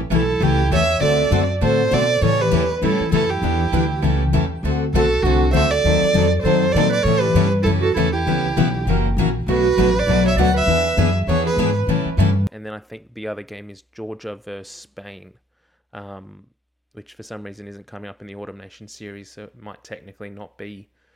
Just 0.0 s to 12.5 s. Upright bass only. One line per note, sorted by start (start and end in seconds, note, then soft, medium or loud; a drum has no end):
0.10 0.39 B1 medium
0.40 0.70 C#2 medium
0.70 1.00 E2 medium
1.01 1.30 D2 medium
1.30 1.60 F#2 medium
1.61 1.90 A2 medium
1.91 2.21 B2 medium
2.21 2.51 A2 medium
2.51 2.81 E2 medium
2.82 2.98 G2 medium
2.99 muted upright bass stroke soft
3.11 3.41 F#2 medium
3.41 3.71 E2 medium
3.72 4.01 D2 medium
4.02 4.32 C#2 medium
4.33 4.62 E2 medium
4.63 4.92 D2 medium
4.93 5.22 B1 medium
5.22 5.52 C2 medium
5.53 5.83 D2 medium
5.84 6.01 D#2 medium
6.02 muted upright bass stroke soft
6.13 6.43 F2 medium
6.43 6.73 F#2 medium
6.74 7.03 A#2 medium
7.04 7.33 A2 medium
7.34 7.64 G2 medium
7.64 7.94 F#2 medium
7.96 8.25 E2 medium
8.26 8.55 C#2 medium
8.56 8.85 B1 medium
8.86 9.15 F#1 medium
9.17 9.46 A#1 medium
9.46 9.76 B1 medium
9.77 10.06 A1 medium
10.07 10.35 B1 medium
10.36 10.66 D2 medium
10.66 10.96 E2 medium
10.97 11.26 F#2 medium
11.27 11.56 E2 medium
11.56 11.86 G#2 medium
11.87 12.04 A2 medium
12.05 muted upright bass stroke soft
12.17 12.47 G2 medium